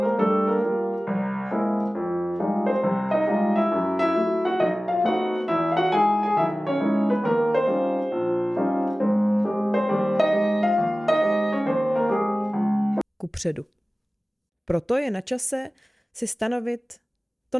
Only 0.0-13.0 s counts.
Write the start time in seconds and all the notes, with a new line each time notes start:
0.02 A#3 A#4
0.18 G2 G3 A3 A4
0.47 A#3 A#4
0.62 G3 A#3 F4
1.07 C2
1.51 G#3 A#3 C4 E4
1.95 F2
2.39 G3 G#3 D#4 F4
2.66 C4 C5
2.83 C2 C3
3.11 D#4 D#5
3.27 G3 G#3 D#4 F4
3.56 E4 E5
3.72 F#2
3.99 E4 E5
4.15 F#3 A3 E4
4.45 F#4 F#5
4.60 B1 D#4 D#5
4.88 F4 F5
5.04 A3 B3 C4 D#4 F#5
5.08 F#4
5.48 E2 E4 E5
5.72 F5
5.77 F#4 F#5
5.92 G#3 D#4 E4 G#4 G#5
6.23 G#4 G#5
6.36 B1 D#3 E4 E5
6.67 C#4 C#5
6.80 G#3 D#4 E4
7.10 B3 B4
7.24 D#2 A#3 A#4
7.54 C4 C5
7.67 G3 C4 C#4 D#4 F4
8.12 A#1
8.56 G3 C4 C#4 D#4 F4
9.00 G#2 C4
9.44 G#3 C4 G4
9.74 C4 C5
9.89 D#2 G3
10.20 D#4 D#5
10.32 G#3 C4 G4
10.63 F4 F5
10.78 D#2
11.08 D#4 D#5
11.21 G#3 C4 G4
11.52 C#4 C#5
11.65 D#2 C4 C5
11.95 A#3 A#4
12.09 G#3 C4 G4 G#4
12.53 C#2
12.97 F3 C4 C#4 D#4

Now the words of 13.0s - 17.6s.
ku předu. Proto je na čase si stanovit to